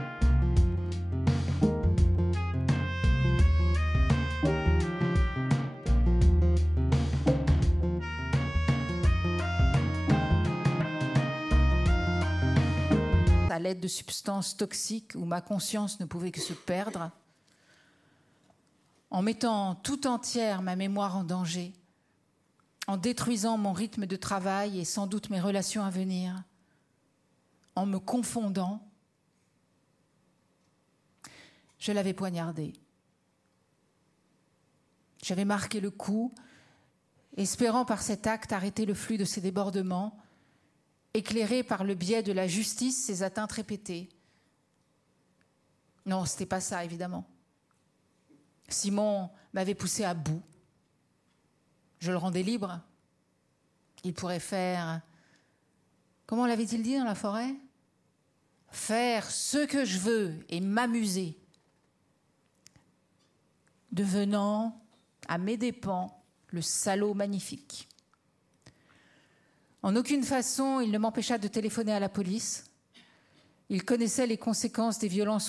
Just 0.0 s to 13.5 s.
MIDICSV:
0, 0, Header, 1, 8, 480
1, 0, Start_track
1, 0, Key_signature, -4, "minor"
1, 0, Tempo, 705882
1, 384, Time_signature, 4, 2, 24, 8
1, 9173, End_track
2, 0, Start_track
2, 0, Title_t, "Muted trumpet"
2, 0, Program_c, 0, 59
2, 0, Note_on_c, 0, 65, 86
2, 289, Note_off_c, 0, 65, 0
2, 1597, Note_on_c, 0, 68, 83
2, 1702, Note_off_c, 0, 68, 0
2, 1837, Note_on_c, 0, 72, 102
2, 2318, Note_on_c, 0, 73, 109
2, 2328, Note_off_c, 0, 72, 0
2, 2559, Note_on_c, 0, 75, 111
2, 2569, Note_off_c, 0, 73, 0
2, 2796, Note_on_c, 0, 72, 106
2, 2807, Note_off_c, 0, 75, 0
2, 3030, Note_off_c, 0, 72, 0
2, 3038, Note_on_c, 0, 70, 100
2, 3279, Note_on_c, 0, 67, 102
2, 3289, Note_off_c, 0, 70, 0
2, 3991, Note_off_c, 0, 67, 0
2, 5446, Note_on_c, 0, 70, 99
2, 5683, Note_on_c, 0, 73, 107
2, 5694, Note_off_c, 0, 70, 0
2, 6162, Note_on_c, 0, 75, 110
2, 6172, Note_off_c, 0, 73, 0
2, 6403, Note_on_c, 0, 77, 106
2, 6413, Note_off_c, 0, 75, 0
2, 6641, Note_on_c, 0, 73, 105
2, 6651, Note_off_c, 0, 77, 0
2, 6872, Note_off_c, 0, 73, 0
2, 6881, Note_on_c, 0, 72, 103
2, 7116, Note_on_c, 0, 68, 107
2, 7127, Note_off_c, 0, 72, 0
2, 7360, Note_on_c, 0, 72, 103
2, 7371, Note_off_c, 0, 68, 0
2, 7594, Note_on_c, 0, 75, 111
2, 7605, Note_off_c, 0, 72, 0
2, 8075, Note_on_c, 0, 77, 123
2, 8086, Note_off_c, 0, 75, 0
2, 8314, Note_on_c, 0, 79, 115
2, 8324, Note_off_c, 0, 77, 0
2, 8555, Note_on_c, 0, 75, 111
2, 8565, Note_off_c, 0, 79, 0
2, 8800, Note_on_c, 0, 72, 106
2, 8810, Note_off_c, 0, 75, 0
2, 9032, Note_off_c, 0, 72, 0
2, 9037, Note_on_c, 0, 68, 110
2, 9173, Note_off_c, 0, 68, 0
2, 9173, End_track
3, 0, Start_track
3, 0, Title_t, "Violin section"
3, 0, Program_c, 1, 48
3, 6144, Note_on_c, 1, 63, 73
3, 9173, Note_off_c, 1, 63, 0
3, 9173, End_track
4, 0, Start_track
4, 0, Title_t, "Felt piano"
4, 0, Program_c, 2, 0
4, 0, Note_on_c, 2, 51, 92
4, 0, Note_on_c, 2, 56, 81
4, 0, Note_on_c, 2, 79, 96
4, 1072, Note_off_c, 2, 51, 0
4, 1079, Note_off_c, 2, 56, 0
4, 1085, Note_off_c, 2, 79, 0
4, 1097, Note_on_c, 2, 51, 97
4, 1103, Note_on_c, 2, 56, 88
4, 1108, Note_on_c, 2, 70, 108
4, 1237, Note_off_c, 2, 51, 0
4, 1240, Note_off_c, 2, 56, 0
4, 1242, Note_off_c, 2, 70, 0
4, 3009, Note_on_c, 2, 51, 93
4, 3022, Note_on_c, 2, 73, 82
4, 3035, Note_on_c, 2, 67, 100
4, 4913, Note_off_c, 2, 51, 0
4, 4919, Note_off_c, 2, 73, 0
4, 4925, Note_off_c, 2, 67, 0
4, 4936, Note_on_c, 2, 51, 99
4, 4944, Note_on_c, 2, 61, 84
4, 4949, Note_on_c, 2, 72, 108
4, 5076, Note_off_c, 2, 51, 0
4, 5081, Note_off_c, 2, 61, 0
4, 5083, Note_off_c, 2, 72, 0
4, 6851, Note_on_c, 2, 51, 92
4, 6863, Note_on_c, 2, 56, 81
4, 6876, Note_on_c, 2, 79, 102
4, 8754, Note_off_c, 2, 51, 0
4, 8759, Note_off_c, 2, 56, 0
4, 8766, Note_off_c, 2, 79, 0
4, 8774, Note_on_c, 2, 51, 99
4, 8782, Note_on_c, 2, 56, 85
4, 8787, Note_on_c, 2, 70, 112
4, 8915, Note_off_c, 2, 51, 0
4, 8919, Note_off_c, 2, 56, 0
4, 8922, Note_off_c, 2, 70, 0
4, 9173, End_track
5, 0, Start_track
5, 0, Title_t, "Nylon-string guitar"
5, 0, Program_c, 3, 24
5, 144, Note_on_c, 3, 58, 76
5, 270, Note_off_c, 3, 58, 0
5, 285, Note_on_c, 3, 53, 79
5, 510, Note_off_c, 3, 53, 0
5, 526, Note_on_c, 3, 53, 78
5, 620, Note_off_c, 3, 53, 0
5, 764, Note_on_c, 3, 48, 75
5, 854, Note_off_c, 3, 48, 0
5, 863, Note_on_c, 3, 58, 82
5, 943, Note_off_c, 3, 58, 0
5, 1105, Note_on_c, 3, 58, 78
5, 1230, Note_off_c, 3, 58, 0
5, 1245, Note_on_c, 3, 53, 71
5, 1470, Note_off_c, 3, 53, 0
5, 1485, Note_on_c, 3, 53, 76
5, 1580, Note_off_c, 3, 53, 0
5, 1725, Note_on_c, 3, 48, 75
5, 1815, Note_off_c, 3, 48, 0
5, 1826, Note_on_c, 3, 58, 83
5, 1904, Note_off_c, 3, 58, 0
5, 2066, Note_on_c, 3, 58, 75
5, 2191, Note_off_c, 3, 58, 0
5, 2206, Note_on_c, 3, 53, 76
5, 2305, Note_off_c, 3, 53, 0
5, 2445, Note_on_c, 3, 53, 79
5, 2539, Note_off_c, 3, 53, 0
5, 2686, Note_on_c, 3, 48, 77
5, 2775, Note_off_c, 3, 48, 0
5, 2789, Note_on_c, 3, 58, 84
5, 2866, Note_off_c, 3, 58, 0
5, 3028, Note_on_c, 3, 58, 82
5, 3152, Note_off_c, 3, 58, 0
5, 3165, Note_on_c, 3, 53, 71
5, 3390, Note_off_c, 3, 53, 0
5, 3404, Note_on_c, 3, 53, 78
5, 3499, Note_off_c, 3, 53, 0
5, 3645, Note_on_c, 3, 48, 74
5, 3734, Note_off_c, 3, 48, 0
5, 3746, Note_on_c, 3, 58, 86
5, 3824, Note_off_c, 3, 58, 0
5, 3983, Note_on_c, 3, 58, 79
5, 4109, Note_off_c, 3, 58, 0
5, 4122, Note_on_c, 3, 53, 74
5, 4349, Note_off_c, 3, 53, 0
5, 4364, Note_on_c, 3, 53, 78
5, 4459, Note_off_c, 3, 53, 0
5, 4603, Note_on_c, 3, 48, 78
5, 4694, Note_off_c, 3, 48, 0
5, 4704, Note_on_c, 3, 58, 84
5, 4784, Note_off_c, 3, 58, 0
5, 4945, Note_on_c, 3, 58, 80
5, 5070, Note_off_c, 3, 58, 0
5, 5087, Note_on_c, 3, 53, 74
5, 5311, Note_off_c, 3, 53, 0
5, 5324, Note_on_c, 3, 53, 73
5, 5419, Note_off_c, 3, 53, 0
5, 5564, Note_on_c, 3, 48, 73
5, 5654, Note_off_c, 3, 48, 0
5, 5664, Note_on_c, 3, 58, 78
5, 5744, Note_off_c, 3, 58, 0
5, 5903, Note_on_c, 3, 58, 74
5, 6029, Note_off_c, 3, 58, 0
5, 6045, Note_on_c, 3, 53, 70
5, 6145, Note_off_c, 3, 53, 0
5, 6287, Note_on_c, 3, 53, 82
5, 6381, Note_off_c, 3, 53, 0
5, 6525, Note_on_c, 3, 48, 80
5, 6615, Note_off_c, 3, 48, 0
5, 6623, Note_on_c, 3, 58, 82
5, 6703, Note_off_c, 3, 58, 0
5, 6866, Note_on_c, 3, 58, 75
5, 6991, Note_off_c, 3, 58, 0
5, 7006, Note_on_c, 3, 53, 69
5, 7231, Note_off_c, 3, 53, 0
5, 7245, Note_on_c, 3, 53, 76
5, 7340, Note_off_c, 3, 53, 0
5, 7486, Note_on_c, 3, 48, 80
5, 7575, Note_off_c, 3, 48, 0
5, 7587, Note_on_c, 3, 58, 83
5, 7665, Note_off_c, 3, 58, 0
5, 7828, Note_on_c, 3, 58, 82
5, 7952, Note_off_c, 3, 58, 0
5, 7968, Note_on_c, 3, 53, 76
5, 8192, Note_off_c, 3, 53, 0
5, 8206, Note_on_c, 3, 53, 79
5, 8300, Note_off_c, 3, 53, 0
5, 8447, Note_on_c, 3, 48, 80
5, 8536, Note_off_c, 3, 48, 0
5, 8548, Note_on_c, 3, 58, 81
5, 8626, Note_off_c, 3, 58, 0
5, 8787, Note_on_c, 3, 58, 76
5, 8911, Note_off_c, 3, 58, 0
5, 8926, Note_on_c, 3, 53, 69
5, 9151, Note_off_c, 3, 53, 0
5, 9173, End_track
6, 0, Start_track
6, 0, Title_t, "Upright bass"
6, 0, Program_c, 4, 32
6, 146, Note_on_c, 4, 36, 83
6, 361, Note_off_c, 4, 36, 0
6, 386, Note_on_c, 4, 41, 92
6, 1108, Note_off_c, 4, 41, 0
6, 1108, Note_on_c, 4, 39, 93
6, 1229, Note_off_c, 4, 39, 0
6, 1247, Note_on_c, 4, 41, 103
6, 1334, Note_off_c, 4, 41, 0
6, 1349, Note_on_c, 4, 41, 86
6, 2067, Note_on_c, 4, 36, 102
6, 2078, Note_off_c, 4, 41, 0
6, 2282, Note_off_c, 4, 36, 0
6, 2307, Note_on_c, 4, 39, 95
6, 3030, Note_off_c, 4, 39, 0
6, 3030, Note_on_c, 4, 37, 99
6, 3150, Note_off_c, 4, 37, 0
6, 3167, Note_on_c, 4, 39, 96
6, 3254, Note_off_c, 4, 39, 0
6, 3990, Note_on_c, 4, 34, 84
6, 4203, Note_off_c, 4, 34, 0
6, 4228, Note_on_c, 4, 39, 97
6, 4950, Note_off_c, 4, 39, 0
6, 4950, Note_on_c, 4, 37, 96
6, 5070, Note_off_c, 4, 37, 0
6, 5090, Note_on_c, 4, 39, 99
6, 5175, Note_off_c, 4, 39, 0
6, 5187, Note_on_c, 4, 39, 86
6, 5806, Note_off_c, 4, 39, 0
6, 5810, Note_on_c, 4, 39, 92
6, 6128, Note_off_c, 4, 39, 0
6, 6147, Note_on_c, 4, 41, 97
6, 6871, Note_off_c, 4, 41, 0
6, 6871, Note_on_c, 4, 39, 97
6, 6991, Note_off_c, 4, 39, 0
6, 7010, Note_on_c, 4, 41, 100
6, 7095, Note_off_c, 4, 41, 0
6, 7829, Note_on_c, 4, 36, 89
6, 8043, Note_off_c, 4, 36, 0
6, 8068, Note_on_c, 4, 41, 102
6, 8787, Note_off_c, 4, 41, 0
6, 8787, Note_on_c, 4, 39, 103
6, 8908, Note_off_c, 4, 39, 0
6, 8925, Note_on_c, 4, 41, 103
6, 9012, Note_off_c, 4, 41, 0
6, 9025, Note_on_c, 4, 41, 89
6, 9173, Note_off_c, 4, 41, 0
6, 9173, End_track
7, 0, Start_track
7, 0, Title_t, "Darbuka"
7, 6147, Note_on_c, 9, 63, 48
7, 6215, Note_off_c, 9, 63, 0
7, 6286, Note_on_c, 9, 63, 23
7, 6354, Note_off_c, 9, 63, 0
7, 6389, Note_on_c, 9, 63, 84
7, 6457, Note_off_c, 9, 63, 0
7, 6530, Note_on_c, 9, 63, 40
7, 6598, Note_off_c, 9, 63, 0
7, 6627, Note_on_c, 9, 63, 55
7, 6695, Note_off_c, 9, 63, 0
7, 6762, Note_on_c, 9, 63, 23
7, 6830, Note_off_c, 9, 63, 0
7, 6872, Note_on_c, 9, 63, 84
7, 6940, Note_off_c, 9, 63, 0
7, 7006, Note_on_c, 9, 63, 41
7, 7009, Note_on_c, 9, 64, 61
7, 7074, Note_off_c, 9, 63, 0
7, 7077, Note_off_c, 9, 64, 0
7, 7111, Note_on_c, 9, 63, 52
7, 7179, Note_off_c, 9, 63, 0
7, 7247, Note_on_c, 9, 63, 23
7, 7315, Note_off_c, 9, 63, 0
7, 7342, Note_on_c, 9, 64, 63
7, 7348, Note_on_c, 9, 63, 91
7, 7410, Note_off_c, 9, 64, 0
7, 7416, Note_off_c, 9, 63, 0
7, 7488, Note_on_c, 9, 63, 44
7, 7556, Note_off_c, 9, 63, 0
7, 7589, Note_on_c, 9, 63, 48
7, 7657, Note_off_c, 9, 63, 0
7, 7730, Note_on_c, 9, 63, 26
7, 7798, Note_off_c, 9, 63, 0
7, 7830, Note_on_c, 9, 63, 82
7, 7898, Note_off_c, 9, 63, 0
7, 7967, Note_on_c, 9, 63, 41
7, 8035, Note_off_c, 9, 63, 0
7, 8067, Note_on_c, 9, 63, 51
7, 8135, Note_off_c, 9, 63, 0
7, 8202, Note_on_c, 9, 63, 26
7, 8270, Note_off_c, 9, 63, 0
7, 8309, Note_on_c, 9, 63, 95
7, 8377, Note_off_c, 9, 63, 0
7, 8445, Note_on_c, 9, 63, 41
7, 8513, Note_off_c, 9, 63, 0
7, 8548, Note_on_c, 9, 63, 51
7, 8616, Note_off_c, 9, 63, 0
7, 8686, Note_on_c, 9, 63, 28
7, 8754, Note_off_c, 9, 63, 0
7, 8779, Note_on_c, 9, 63, 90
7, 8847, Note_off_c, 9, 63, 0
7, 8923, Note_on_c, 9, 63, 42
7, 8925, Note_on_c, 9, 64, 61
7, 8991, Note_off_c, 9, 63, 0
7, 8993, Note_off_c, 9, 64, 0
7, 9024, Note_on_c, 9, 63, 53
7, 9092, Note_off_c, 9, 63, 0
7, 9173, End_track
8, 0, Start_track
8, 0, Title_t, "Drums"
8, 147, Note_on_c, 9, 42, 70
8, 150, Note_on_c, 9, 38, 44
8, 215, Note_off_c, 9, 42, 0
8, 218, Note_off_c, 9, 38, 0
8, 384, Note_on_c, 9, 36, 107
8, 385, Note_on_c, 9, 42, 88
8, 452, Note_off_c, 9, 36, 0
8, 453, Note_off_c, 9, 42, 0
8, 625, Note_on_c, 9, 42, 73
8, 693, Note_off_c, 9, 42, 0
8, 863, Note_on_c, 9, 46, 81
8, 866, Note_on_c, 9, 38, 115
8, 931, Note_off_c, 9, 46, 0
8, 934, Note_off_c, 9, 38, 0
8, 1008, Note_on_c, 9, 38, 58
8, 1076, Note_off_c, 9, 38, 0
8, 1108, Note_on_c, 9, 42, 66
8, 1176, Note_off_c, 9, 42, 0
8, 1345, Note_on_c, 9, 36, 114
8, 1345, Note_on_c, 9, 42, 88
8, 1413, Note_off_c, 9, 36, 0
8, 1413, Note_off_c, 9, 42, 0
8, 1586, Note_on_c, 9, 42, 61
8, 1654, Note_off_c, 9, 42, 0
8, 1825, Note_on_c, 9, 42, 86
8, 1828, Note_on_c, 9, 38, 103
8, 1893, Note_off_c, 9, 42, 0
8, 1896, Note_off_c, 9, 38, 0
8, 2065, Note_on_c, 9, 36, 93
8, 2067, Note_on_c, 9, 42, 72
8, 2133, Note_off_c, 9, 36, 0
8, 2135, Note_off_c, 9, 42, 0
8, 2305, Note_on_c, 9, 36, 107
8, 2305, Note_on_c, 9, 42, 87
8, 2373, Note_off_c, 9, 36, 0
8, 2373, Note_off_c, 9, 42, 0
8, 2547, Note_on_c, 9, 42, 69
8, 2615, Note_off_c, 9, 42, 0
8, 2685, Note_on_c, 9, 36, 95
8, 2753, Note_off_c, 9, 36, 0
8, 2786, Note_on_c, 9, 42, 89
8, 2788, Note_on_c, 9, 38, 117
8, 2854, Note_off_c, 9, 42, 0
8, 2856, Note_off_c, 9, 38, 0
8, 2927, Note_on_c, 9, 42, 44
8, 2995, Note_off_c, 9, 42, 0
8, 3028, Note_on_c, 9, 42, 69
8, 3096, Note_off_c, 9, 42, 0
8, 3266, Note_on_c, 9, 42, 91
8, 3334, Note_off_c, 9, 42, 0
8, 3411, Note_on_c, 9, 38, 56
8, 3479, Note_off_c, 9, 38, 0
8, 3505, Note_on_c, 9, 36, 91
8, 3506, Note_on_c, 9, 42, 60
8, 3573, Note_off_c, 9, 36, 0
8, 3574, Note_off_c, 9, 42, 0
8, 3745, Note_on_c, 9, 42, 86
8, 3748, Note_on_c, 9, 38, 117
8, 3813, Note_off_c, 9, 42, 0
8, 3816, Note_off_c, 9, 38, 0
8, 3987, Note_on_c, 9, 42, 69
8, 3990, Note_on_c, 9, 38, 44
8, 4055, Note_off_c, 9, 42, 0
8, 4058, Note_off_c, 9, 38, 0
8, 4225, Note_on_c, 9, 36, 108
8, 4226, Note_on_c, 9, 42, 88
8, 4293, Note_off_c, 9, 36, 0
8, 4294, Note_off_c, 9, 42, 0
8, 4466, Note_on_c, 9, 42, 69
8, 4534, Note_off_c, 9, 42, 0
8, 4706, Note_on_c, 9, 46, 84
8, 4709, Note_on_c, 9, 38, 119
8, 4774, Note_off_c, 9, 46, 0
8, 4777, Note_off_c, 9, 38, 0
8, 4849, Note_on_c, 9, 38, 57
8, 4917, Note_off_c, 9, 38, 0
8, 4945, Note_on_c, 9, 42, 83
8, 4947, Note_on_c, 9, 38, 107
8, 5013, Note_off_c, 9, 42, 0
8, 5015, Note_off_c, 9, 38, 0
8, 5082, Note_on_c, 9, 42, 82
8, 5085, Note_on_c, 9, 38, 106
8, 5150, Note_off_c, 9, 42, 0
8, 5153, Note_off_c, 9, 38, 0
8, 5183, Note_on_c, 9, 42, 90
8, 5184, Note_on_c, 9, 36, 108
8, 5251, Note_off_c, 9, 42, 0
8, 5252, Note_off_c, 9, 36, 0
8, 5663, Note_on_c, 9, 42, 81
8, 5666, Note_on_c, 9, 38, 104
8, 5731, Note_off_c, 9, 42, 0
8, 5734, Note_off_c, 9, 38, 0
8, 5903, Note_on_c, 9, 42, 77
8, 5906, Note_on_c, 9, 38, 102
8, 5971, Note_off_c, 9, 42, 0
8, 5974, Note_off_c, 9, 38, 0
8, 6044, Note_on_c, 9, 42, 39
8, 6112, Note_off_c, 9, 42, 0
8, 6143, Note_on_c, 9, 42, 90
8, 6144, Note_on_c, 9, 36, 104
8, 6211, Note_off_c, 9, 42, 0
8, 6212, Note_off_c, 9, 36, 0
8, 6383, Note_on_c, 9, 42, 68
8, 6451, Note_off_c, 9, 42, 0
8, 6523, Note_on_c, 9, 36, 97
8, 6591, Note_off_c, 9, 36, 0
8, 6622, Note_on_c, 9, 42, 87
8, 6624, Note_on_c, 9, 38, 119
8, 6690, Note_off_c, 9, 42, 0
8, 6692, Note_off_c, 9, 38, 0
8, 6762, Note_on_c, 9, 42, 44
8, 6830, Note_off_c, 9, 42, 0
8, 6865, Note_on_c, 9, 42, 80
8, 6867, Note_on_c, 9, 38, 105
8, 6933, Note_off_c, 9, 42, 0
8, 6935, Note_off_c, 9, 38, 0
8, 7104, Note_on_c, 9, 42, 62
8, 7107, Note_on_c, 9, 38, 37
8, 7172, Note_off_c, 9, 42, 0
8, 7175, Note_off_c, 9, 38, 0
8, 7242, Note_on_c, 9, 42, 81
8, 7245, Note_on_c, 9, 38, 100
8, 7310, Note_off_c, 9, 42, 0
8, 7313, Note_off_c, 9, 38, 0
8, 7484, Note_on_c, 9, 42, 62
8, 7487, Note_on_c, 9, 38, 35
8, 7552, Note_off_c, 9, 42, 0
8, 7555, Note_off_c, 9, 38, 0
8, 7584, Note_on_c, 9, 42, 89
8, 7587, Note_on_c, 9, 38, 111
8, 7652, Note_off_c, 9, 42, 0
8, 7655, Note_off_c, 9, 38, 0
8, 7825, Note_on_c, 9, 42, 69
8, 7827, Note_on_c, 9, 38, 41
8, 7893, Note_off_c, 9, 42, 0
8, 7895, Note_off_c, 9, 38, 0
8, 8062, Note_on_c, 9, 42, 90
8, 8064, Note_on_c, 9, 36, 111
8, 8130, Note_off_c, 9, 42, 0
8, 8132, Note_off_c, 9, 36, 0
8, 8305, Note_on_c, 9, 42, 67
8, 8373, Note_off_c, 9, 42, 0
8, 8542, Note_on_c, 9, 46, 82
8, 8544, Note_on_c, 9, 38, 127
8, 8610, Note_off_c, 9, 46, 0
8, 8612, Note_off_c, 9, 38, 0
8, 8687, Note_on_c, 9, 38, 58
8, 8755, Note_off_c, 9, 38, 0
8, 8784, Note_on_c, 9, 42, 67
8, 8852, Note_off_c, 9, 42, 0
8, 9023, Note_on_c, 9, 36, 109
8, 9023, Note_on_c, 9, 42, 92
8, 9091, Note_off_c, 9, 36, 0
8, 9091, Note_off_c, 9, 42, 0
8, 9173, End_track
0, 0, End_of_file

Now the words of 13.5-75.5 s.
à l'aide de substances toxiques où ma conscience ne pouvait que se perdre, en mettant tout entière ma mémoire en danger, en détruisant mon rythme de travail et sans doute mes relations à venir, en me confondant, je l'avais poignardé. J'avais marqué le coup espérant par cet acte arrêter le flux de ses débordements, éclairer par le biais de la justice ses atteintes répétées. Non, c'était pas ça, évidemment. Simon m'avait poussé à bout. Je le rendais libre. Il pourrait faire. Comment l'avait-il dit dans la forêt? Faire ce que je veux et m'amuser, devenant, à mes dépens, le salaud magnifique. En aucune façon, il ne m'empêcha de téléphoner à la police. Il connaissait les conséquences des violences